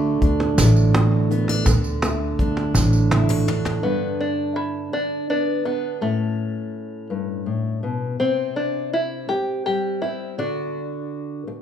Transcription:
Already playing: D2 D3 A3 D4 F#4
0.22 D2 D4, kick, closed hi-hat
0.40 cajon slap
0.58 A1 A2, cajon bass, snare, closed hi-hat, tambourine
0.77 tambourine
0.94 F#4, cajon slap, closed hi-hat
1.12 cajon slap
1.30 B3, cajon slap, closed hi-hat
1.48 D4, cajon slap
1.66 D2 D3, cajon bass, kick, closed hi-hat, tambourine
1.84 tambourine
2.02 A3, cajon slap, closed hi-hat, tambourine
2.39 D2 D4, kick, closed hi-hat
2.57 cajon slap
2.74 A1 A2, cajon bass, snare, tambourine
2.93 tambourine
3.11 E4, cajon slap, high tom
3.29 F#4, cajon slap, mid tom
3.47 D4, cajon slap, mid tom
3.65 cajon slap, floor tom
3.83 G2 B3 D4
4.21 D4
4.56 E4
4.93 D4, muted steel-string acoustic guitar stroke
5.30 B3 D4
5.65 B3 D4
6.01 A2 A3 C#4
7.10 G2
7.46 A2
7.83 B2
8.20 C3 C4
8.56 D4
8.93 E4
9.29 G4, muted steel-string acoustic guitar stroke
9.66 G3 G4
10.02 C4 E4
10.38 D3 D4 F#4
11.47 muted steel-string acoustic guitar stroke

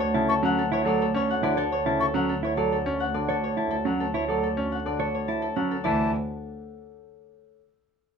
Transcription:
Already playing: D2 A4 D5 F#5 A5
0.00 C#5
0.14 C#3 E4 A5
0.29 A4 C#6
0.43 F#3 C#4 F#5
0.58 A4
0.72 E4 C#5
0.85 F#3 A4 D5
1.02 A4
1.15 C#4 C#5
1.30 F#5
1.43 D3 E4 D5
1.57 A4 C#5
1.72 C#5
1.86 C#3 E4 A5
2.00 A4 C#6
2.14 F#3 C#4 F#5
2.29 A4
2.43 E4 C#5
2.57 F#3 A4 D5
2.72 A4
2.86 C#4
3.00 F#5
3.14 D3 D5
3.29 A4 C#5
3.44 C#5
3.57 E4 A5
3.71 A4
3.85 F#3 C#4 F#5
4.00 A4
4.14 E4 C#5
4.28 F#3 A4 D5
4.43 A4
4.57 C#4
4.72 F#5
4.86 D3 D5
4.99 A4 C#5
5.15 C#5
5.28 E4 A5
5.42 A4
5.56 F#3 C#4 F#5
5.71 A4
5.84 D2 E3 E4 D5 A5

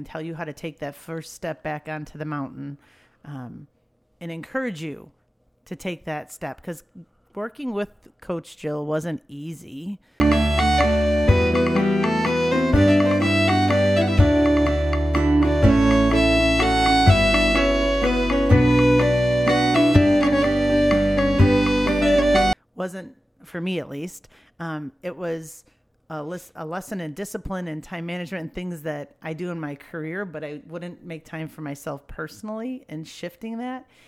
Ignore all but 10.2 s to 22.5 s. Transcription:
Already playing: D2 A2 A3 D4 F#4 D5
10.21 bodhran
10.31 D3 A3 D4 E4 F#4 E5, bodhran
10.58 D3 A3 D4 F#4 F#5, bodhran
10.78 D3 A3 D4 D5, bodhran
10.83 F#4
11.28 E2 E3 G3 B3 E4 F#4 B4, bodhran
11.54 B3 B4, bodhran
11.67 bodhran
11.75 G3 B3 E4 G4, bodhran
11.80 F#4
12.03 A3 A4, bodhran
12.25 G3 B3 E4 F#4 B4, bodhran
12.51 C4 E4 F#4 C5
12.55 B3
12.73 G2 G3 B3 D4 G4 D5, bodhran
12.88 D4 D5 E5
13.00 bodhran
13.05 D4 C5 D5
13.11 bodhran
13.21 G3 B3 D4 E4 G4 E5, bodhran
13.48 B3 D4 F#4 G4 F#5, bodhran
13.69 G3 B3 D4 G4 D5, bodhran
13.97 E4 E5
14.01 F#5
14.08 E4 E5
14.17 D2 A2 D3 D4 E4 F#4 D5, bodhran
14.46 bodhran
14.57 bodhran
14.65 D3 D4 E4 F#4, bodhran
14.93 bodhran
15.14 D3 D4 E4 F#4, bodhran
15.41 D3 D4 E4 F#4, bodhran
15.46 D5
15.62 A1 A2 A3 C#4 E4 A4, bodhran
15.69 C#5
15.91 bodhran
16.10 A3 C#4 E4 A4, bodhran
16.15 E5
16.37 C#4 E4 A4
16.58 A3 C#4 E4 F#4 A4, bodhran
16.63 F#5
16.84 C#4 E4 A4, bodhran
17.06 G1 G3 B3 E4 F#4 B4, bodhran
17.10 E5
17.34 D4, bodhran
17.54 B3 C#4 E4 F#4 B4 C#5, bodhran
17.81 E4 F#4 B4
18.01 B3 E4 F#4 B4, bodhran
18.06 B4
18.30 C#4 C#5, bodhran
18.46 B3 C#5
18.50 B1 D4 F#4 B4, bodhran
18.79 bodhran
18.98 B3 D4 F#4 B4 D5, bodhran
19.46 B3 D4 F#4 B4 F#5, bodhran
19.74 D4 E4 F#4 B4 E5, bodhran
19.93 G1 G3 B3 D4 G4 D5, bodhran
20.22 C#4 C#5, bodhran
20.27 D5
20.32 C#4 C#5
20.42 G3 B3 D4 G4 D5, bodhran
20.69 B3 D4 G4
20.91 G3 B3 D4 G4, bodhran
21.17 C#4 C#5, bodhran
21.39 G1 G3 B3 D4 G4 B4, bodhran
21.66 bodhran
21.86 G3 B3 D4 G4 D5, bodhran
22.02 D4 D5 E5
22.15 B3 D4 G4 C#5
22.22 D5
22.34 G3 B3 D4 F#4 F#5, bodhran

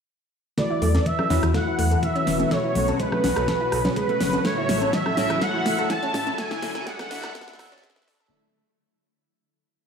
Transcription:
0.58 E3 F#3 A3 B3 E4 F#4 B4 D5, kick, snare, closed hi-hat, riser
0.70 E4
0.82 E2 A3, open hi-hat, low conga
0.95 A4, snare, closed hi-hat, high conga
1.06 E3 E5, kick, closed hi-hat
1.19 A4, cross-stick, high conga, low conga
1.30 E2 E3 C#4 E4 F#4 B4, snare, open hi-hat
1.43 E2 E3, cross-stick, closed hi-hat
1.54 E3 A3 E4 F#4 B4 F#5, kick, snare, closed hi-hat
1.67 E4
1.79 E2 A3, open hi-hat
1.91 A4, closed hi-hat
2.03 E3 E5, kick, closed hi-hat
2.15 C#4, closed hi-hat
2.27 E1 C#4, snare, open hi-hat
2.40 A3, closed hi-hat, high conga
2.51 B2 C#3 A3 C#4 F#4 B4 C#5, kick, snare, closed hi-hat
2.64 E4
2.75 B1 A3, open hi-hat, low conga
2.88 A4, closed hi-hat, high conga
2.99 G#3 B4, kick, closed hi-hat
3.12 A3, cross-stick, high conga, low conga
3.24 B1 B2 C#4 F#4 B4, snare, open hi-hat
3.36 B1 A4, cross-stick, closed hi-hat
3.48 B2 C#4 F#4 A4 B4, kick, snare, closed hi-hat
3.61 E4
3.72 B1 A4, cross-stick, open hi-hat
3.85 C#4, snare, closed hi-hat, low conga
3.96 G#3 B4, kick, closed hi-hat
4.09 A3, closed hi-hat
4.20 F#1 C#4, snare, open hi-hat
4.33 A4, closed hi-hat, high conga
4.44 A2 A3 C#4 E4 F#4 A4 C#5 E5, kick, snare, closed hi-hat
4.57 E4
4.69 A1 A3, snare, open hi-hat, low conga
4.82 A4, closed hi-hat, high conga
4.93 E3 E5, kick, snare, closed hi-hat
5.06 A4, cross-stick, high conga, low conga
5.17 A1 A2 C#4 E4 F#4 A4 E5, snare, open hi-hat
5.30 A1 E3, cross-stick, closed hi-hat
5.41 A2 A3 C#4 E4 F#4 A4 E5 F#5, kick, snare, closed hi-hat
5.54 E4
5.66 A1 A3, snare, open hi-hat
5.78 A4, closed hi-hat
5.90 E3 A5, kick, snare, closed hi-hat
6.03 C#4, closed hi-hat
6.14 A2 C#4, snare, open hi-hat
6.27 A3, closed hi-hat, high conga
6.38 D3 A3 D4 E4 F#4 A4 E5 G#5, kick, snare, closed hi-hat
6.51 E4, snare, closed hi-hat
6.62 D2 A3, snare, open hi-hat, low conga
6.75 A4, snare, closed hi-hat, high conga
6.86 G#3 F#5, kick, snare, closed hi-hat
6.99 A3, cross-stick, snare, high conga, low conga
7.11 D2 D3 D4 E4 F#4 A4 E5, snare, open hi-hat
7.23 D2 A4, cross-stick, snare, closed hi-hat
7.35 D3 A4, kick, snare, closed hi-hat
7.41 snare
7.48 E4, snare
7.53 snare
7.59 D2 A4, cross-stick, snare, open hi-hat
7.66 snare
7.72 D3 C#4 D4 E4 F#4 A4 E5, snare, closed hi-hat, low conga
7.78 snare
7.83 G#3, kick, snare, closed hi-hat
7.90 snare
7.96 A3, snare, closed hi-hat
8.02 snare
8.08 D4, snare, open hi-hat
8.14 snare
8.20 A4, snare, closed hi-hat, high conga
8.26 snare

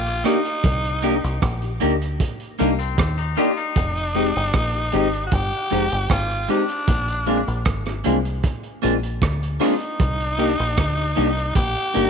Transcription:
Already playing: A#1 F4
0.06 closed hi-hat
0.24 A#3 D4 D#4 G4, cross-stick, closed hi-hat
0.45 closed hi-hat
0.64 C2, kick, closed hi-hat
0.85 closed hi-hat
1.02 A#3 D4 D#4 G4, closed hi-hat
1.24 C2, closed hi-hat
1.42 A#1, kick, cross-stick, closed hi-hat
1.62 D#4 G4, closed hi-hat
1.80 D2 A#3 D4 D#4 G4, closed hi-hat
2.02 closed hi-hat
2.20 kick, closed hi-hat
2.40 closed hi-hat
2.59 C2 A#3 D4 D#4 G4, closed hi-hat
2.79 C4, closed hi-hat
2.98 D#2, kick, cross-stick, closed hi-hat
3.18 D#4, closed hi-hat
3.37 A#3 D4 D#4 F4 G4, closed hi-hat
3.57 D#4, closed hi-hat
3.76 F1, kick, closed hi-hat
3.96 closed hi-hat
4.15 G#3 C4 D#4 G4, closed hi-hat
4.35 G1, closed hi-hat
4.53 A#1, kick, cross-stick, closed hi-hat
4.73 D#4 G4, closed hi-hat
4.92 G#1 G#3 C4 D#4 G4, closed hi-hat
5.13 closed hi-hat
5.26 F#4
5.32 G1 G4, kick, closed hi-hat
5.52 closed hi-hat
5.71 F1 G#3 C4 D#4 G4, closed hi-hat
5.91 G1, closed hi-hat
6.09 G#1 F4, kick, cross-stick, closed hi-hat
6.30 closed hi-hat
6.48 G#3 C4 D4 D#4 G4, closed hi-hat
6.69 closed hi-hat
6.88 A#1, kick, closed hi-hat
7.08 closed hi-hat
7.26 G#3 A#3 C4 D4 F4 G#4, closed hi-hat
7.48 A#1, closed hi-hat
7.65 G#1, kick, cross-stick, closed hi-hat
7.86 D4 F4, cross-stick, closed hi-hat
8.04 C2 G#3 A#3 C4 D4 F4 G#4, closed hi-hat
8.25 closed hi-hat
8.43 kick, closed hi-hat
8.63 closed hi-hat
8.82 A#1 G#3 A#3 C4 D4 F4 G#4, closed hi-hat
9.03 closed hi-hat
9.22 D2, kick, cross-stick, closed hi-hat
9.43 closed hi-hat
9.60 G#3 A#3 C4 D4 D#4 F4 G#4, cross-stick, open hi-hat
9.81 closed hi-hat
10.00 C2, kick, closed hi-hat
10.21 closed hi-hat
10.38 A#3 D4 D#4 G4, closed hi-hat
10.60 A#1, closed hi-hat
10.77 D2, kick, cross-stick, closed hi-hat
10.97 D#4 G4, closed hi-hat
11.16 C2 A#3 D4 D#4 G4, closed hi-hat
11.37 closed hi-hat
11.55 A#1 G4, kick, closed hi-hat
11.75 closed hi-hat
11.94 G1 A#3 D4 D#4 G4, closed hi-hat

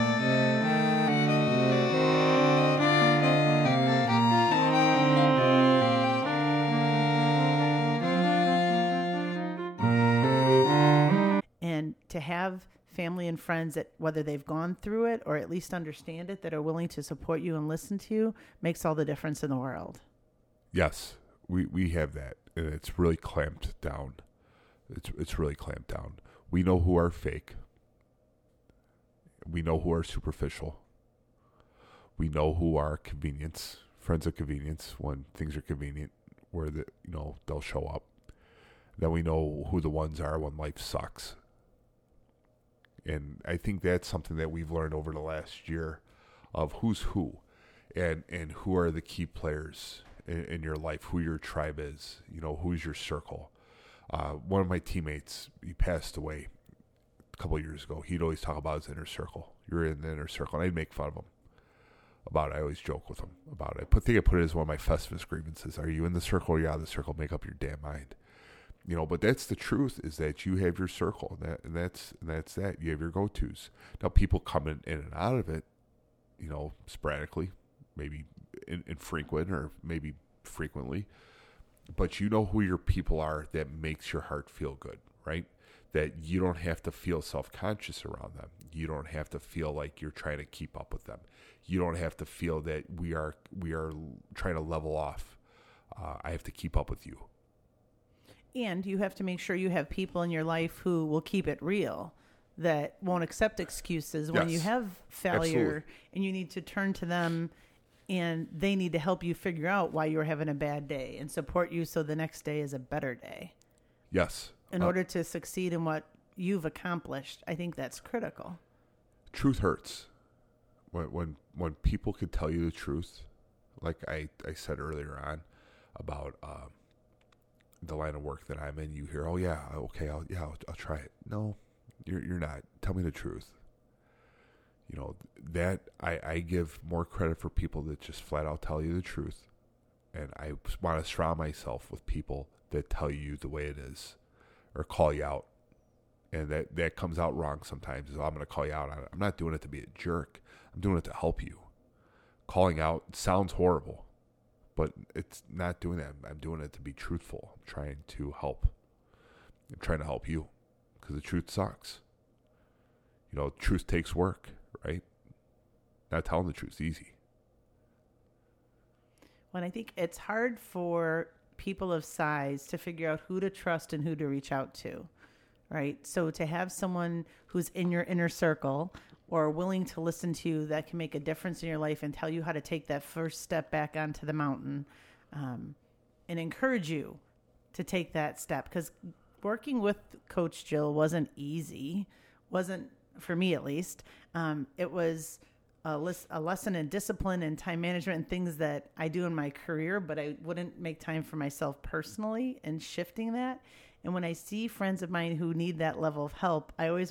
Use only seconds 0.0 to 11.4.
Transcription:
Already playing: A#2 A3 A4 D5
0.21 C3 D#5
0.64 D#3 G5
1.07 D3 F#4 F#5
1.29 D#5
1.50 C3
1.72 D5
1.93 D#3 C4 C5
2.14 D5
2.36 D3
2.58 D#5
2.79 D3 D4 F4 D5
3.01 A#3
3.22 C4 D#5
3.44 A#3
3.65 C3 G4 F5
3.87 A4
4.08 A#2 G4 A#5
4.30 F4
4.51 D#3 C4 D#4 A5
4.73 G5
4.94 D3
5.16 F5
5.37 C3 F4 D#5
5.60 F5
5.81 A#2 G4
6.04 G5
6.26 D3 D4 A#4 F5
6.70 A#3
6.93 A3
7.14 A#3
7.37 C4
7.58 D4
7.81 A#3
8.02 F3 C4 F4 F5
8.25 D4
8.47 C4
8.69 A#3
8.91 C4
9.13 D4
9.36 D#4
9.58 F4
9.79 A#2 A#4 A#5
10.23 C3 A4
10.45 G4
10.66 D3 F4
11.09 G3 D#4
11.31 D4

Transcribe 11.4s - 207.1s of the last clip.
And to have family and friends that, whether they've gone through it or at least understand it, that are willing to support you and listen to you, makes all the difference in the world. Yes, we we have that, and it's really clamped down. It's it's really clamped down. We know who are fake. We know who are superficial. We know who are convenience, friends of convenience when things are convenient, where the you know they'll show up. Then we know who the ones are when life sucks. And I think that's something that we've learned over the last year of who's who and and who are the key players in, in your life, who your tribe is, you know, who's your circle. Uh, one of my teammates, he passed away a couple years ago. He'd always talk about his inner circle. You're in the inner circle, and I'd make fun of him about it. I always joke with him about it. I put, think I put it as one of my Festivus grievances. Are you in the circle or you out of the circle? Make up your damn mind. You know, but that's the truth is that you have your circle, and, that, and that's and that's that. You have your go tos. Now, people come in, in and out of it, you know, sporadically, maybe in, infrequent or maybe frequently, but you know who your people are that makes your heart feel good, right? That you don't have to feel self conscious around them. You don't have to feel like you're trying to keep up with them. You don't have to feel that we are we are trying to level off. Uh, I have to keep up with you. And you have to make sure you have people in your life who will keep it real, that won't accept excuses when Yes. you have failure Absolutely. and you need to turn to them and they need to help you figure out why you're having a bad day and support you so the next day is a better day. Yes. In Uh, order to succeed in what you've accomplished, I think that's critical. truth hurts when when when people can tell you the truth like i i said earlier on about um the line of work that i'm in you hear oh yeah okay i'll yeah i'll, I'll try it no you're you're not tell me the truth you know that i i give more credit for people that just flat out tell you the truth and i want to surround myself with people that tell you the way it is or call you out and that that comes out wrong sometimes. Is oh, I'm going to call you out on it. I'm not doing it to be a jerk. I'm doing it to help you. Calling out sounds horrible, but it's not doing that. I'm doing it to be truthful. I'm trying to help. I'm trying to help you because the truth sucks. You know, truth takes work, right? Not telling the truth is easy. When I think it's hard for people of size to figure out who to trust and who to reach out to, right? So to have someone who's in your inner circle or willing to listen to you that can make a difference in your life and tell you how to take that first step back onto the mountain um, and encourage you to take that step because working with Coach Jill wasn't easy. wasn't for me at least. Um, it was a, lis- a lesson in discipline and time management and things that I do in my career, but I wouldn't make time for myself personally and shifting that. And when I see friends of mine who need that level of help, I always